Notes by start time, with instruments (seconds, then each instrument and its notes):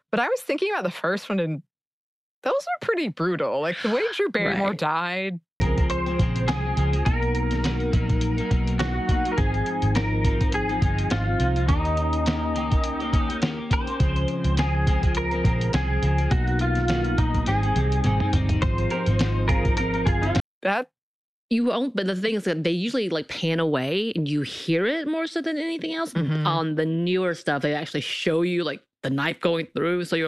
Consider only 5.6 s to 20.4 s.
Already playing: picked electric bass C#2, electric slide guitar A#4
5.61 clean electric guitar C#3 F3 G#3 C4, kick, closed hi-hat
5.77 clean electric guitar F3 G#3 C4, kick, closed hi-hat
5.90 electric slide guitar C5, closed hi-hat
6.06 clean electric guitar F3 G#3 C4, closed hi-hat
6.19 picked electric bass A#1, clean electric guitar C#3 F3 G#3 C4, kick, closed hi-hat
6.36 closed hi-hat
6.48 picked electric bass C2, clean electric guitar C#3 F3 G#3 C4, electric slide guitar G#4, snare, closed hi-hat
6.63 clean electric guitar F3 G#3 C4
6.77 picked electric bass C#2, clean electric guitar C#3 F3 G#3 C4, closed hi-hat
6.92 clean electric guitar F3 G#3 C4, closed hi-hat
7.05 picked electric bass B1, clean electric guitar B2 F#3 A#3 D#4, electric slide guitar A#4, kick, closed hi-hat
7.23 closed hi-hat
7.35 closed hi-hat
7.51 snare, closed hi-hat
7.63 clean electric guitar B2 F#3 A#3 D#4, snare, closed hi-hat
7.80 closed hi-hat
7.92 picked electric bass A#1, clean electric guitar B2 F#3 A#3 D#4, kick, closed hi-hat
8.08 clean electric guitar F#3 A#3 D#4, kick, closed hi-hat
8.21 closed hi-hat
8.37 clean electric guitar F#3 A#3 D#4, closed hi-hat
8.50 picked electric bass B1, clean electric guitar B2 F#3 A#3 D#4, kick, closed hi-hat
8.67 closed hi-hat
8.79 clean electric guitar B2 F#3 A#3 D#4, electric slide guitar F#4, snare, closed hi-hat
8.94 clean electric guitar F#3 A#3 D#4
9.08 clean electric guitar B2 F#3 A#3 D#4, kick, closed hi-hat
9.24 clean electric guitar F#3 A#3 D#4, closed hi-hat
9.32 electric slide guitar A#4
9.37 picked electric bass G#1, clean electric guitar G#2 F3 C4 D#4, electric slide guitar G#4, kick, closed hi-hat
9.54 closed hi-hat
9.66 closed hi-hat
9.82 picked electric bass G#1, closed hi-hat
9.94 clean electric guitar G#2 F3 C4 D#4, electric slide guitar A#4, snare, closed hi-hat
10.23 clean electric guitar G#2 F3 C4 D#4, kick, closed hi-hat
10.39 clean electric guitar F3 C4 D#4, kick, closed hi-hat
10.52 electric slide guitar G#4, closed hi-hat
10.68 clean electric guitar F3 C4 D#4, closed hi-hat
10.80 picked electric bass G1, clean electric guitar G#2 F3 C4 D#4, kick, closed hi-hat
10.98 closed hi-hat
11.10 picked electric bass G#1, clean electric guitar G#2 F3 C4 D#4, electric slide guitar F4, snare, closed hi-hat
11.25 clean electric guitar F3 C4 D#4
11.39 picked electric bass C2, clean electric guitar G#2 F3 C4 D#4, closed hi-hat
11.55 clean electric guitar F3 C4 D#4, closed hi-hat
11.68 picked electric bass D#2, clean electric guitar D#3 A#3 C#4 G4, electric slide guitar D#4, kick, closed hi-hat
11.85 closed hi-hat
11.97 closed hi-hat
12.13 closed hi-hat
12.26 clean electric guitar D#3 A#3 C#4 G4, snare, closed hi-hat
12.55 picked electric bass C#2, clean electric guitar D#3 A#3 C#4 G4, closed hi-hat
12.70 clean electric guitar A#3 C#4 G4, kick, closed hi-hat
12.84 closed hi-hat
13.00 clean electric guitar A#3 C#4 G4, closed hi-hat
13.12 picked electric bass D#2, clean electric guitar D#3 A#3 C#4 G4, kick, closed hi-hat
13.29 clean electric guitar A#3 C#4 G4, closed hi-hat
13.42 clean electric guitar D#3 A#3 C#4 G4, snare, closed hi-hat
13.57 clean electric guitar A#3 C#4 G4
13.70 clean electric guitar D#3 A#3 C#4 G4, electric slide guitar C5, kick, closed hi-hat
13.86 clean electric guitar A#3 C#4 G4, closed hi-hat
14.00 picked electric bass C#2, clean electric guitar C#3 F3 G#3 C4, kick, closed hi-hat
14.16 closed hi-hat
14.28 closed hi-hat
14.44 picked electric bass C#2, closed hi-hat
14.57 clean electric guitar C#3 F3 G#3 C4, electric slide guitar G#4, snare, closed hi-hat
14.86 clean electric guitar C#3 F3 G#3 C4, kick, closed hi-hat
15.02 clean electric guitar F3 G#3 C4, kick, closed hi-hat
15.15 electric slide guitar A#4, closed hi-hat
15.31 clean electric guitar F3 G#3 C4, closed hi-hat
15.44 picked electric bass A#1, clean electric guitar C#3 F3 G#3 C4, kick, closed hi-hat
15.61 closed hi-hat
15.73 picked electric bass C2, clean electric guitar C#3 F3 G#3 C4, electric slide guitar G#4, snare, closed hi-hat
15.89 clean electric guitar F3 G#3 C4
16.02 picked electric bass C#2, clean electric guitar C#3 F3 G#3 C4, closed hi-hat
16.18 clean electric guitar F3 G#3 C4, closed hi-hat
16.30 picked electric bass B1, clean electric guitar B2 F#3 A#3 D#4, electric slide guitar F#4, kick, closed hi-hat
16.48 closed hi-hat
16.59 electric slide guitar F4, closed hi-hat
16.75 snare, closed hi-hat
16.88 clean electric guitar B2 F#3 A#3 D#4, snare, closed hi-hat
17.04 closed hi-hat
17.17 picked electric bass A#1, clean electric guitar B2 F#3 A#3 D#4, electric slide guitar D#4, kick, closed hi-hat
17.34 kick, closed hi-hat
17.46 picked electric bass G#1, clean electric guitar G#2 G3 C4 D#4, electric slide guitar G#4, snare, closed hi-hat
17.62 clean electric guitar G3 C4 D#4, closed hi-hat
17.75 picked electric bass C2, clean electric guitar G#2 G3 C4 D#4, closed hi-hat, high tom
17.92 closed hi-hat
18.04 picked electric bass G#1, clean electric guitar G#2 G3 C4 D#4, closed hi-hat, mid tom
18.20 clean electric guitar G3 C4 D#4, mid tom
18.33 picked electric bass G1, clean electric guitar G#2 G3 C4 D#4, closed hi-hat, floor tom
18.49 clean electric guitar G3 C4 D#4, closed hi-hat, floor tom
18.62 picked electric bass G#1, clean electric guitar G#2 F3 C4 D#4, electric slide guitar C5, kick, closed hi-hat
18.78 closed hi-hat
18.90 clean electric guitar G#2 F3 C4 D#4 G4 A#4, closed hi-hat
19.06 picked electric bass G#1, clean electric guitar F3 C4 D#4, closed hi-hat
19.19 clean electric guitar G#2 F3 C4 D#4, snare, closed hi-hat
19.48 clean electric guitar G#2 F3 C4 F4 G#4, electric slide guitar A#4, kick, closed hi-hat
19.52 clean electric guitar D#4
19.65 clean electric guitar F3 C4 D#4, kick, closed hi-hat
19.77 clean electric guitar G#2 F3 C4 D#4, electric slide guitar A#4, closed hi-hat
19.93 clean electric guitar F3 C4 D#4, closed hi-hat
20.06 picked electric bass G1, clean electric guitar F4 G#4, electric slide guitar G#4, kick, closed hi-hat
20.21 clean electric guitar F3 C4 D#4, electric slide guitar F4, closed hi-hat
20.34 picked electric bass G#1, clean electric guitar G#2 F3 C4 D#4, snare, closed hi-hat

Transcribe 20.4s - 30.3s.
that you won't but the thing is that they usually like pan away and you hear it more so than anything else Mhm. on the newer stuff they actually show you like the knife going through so you're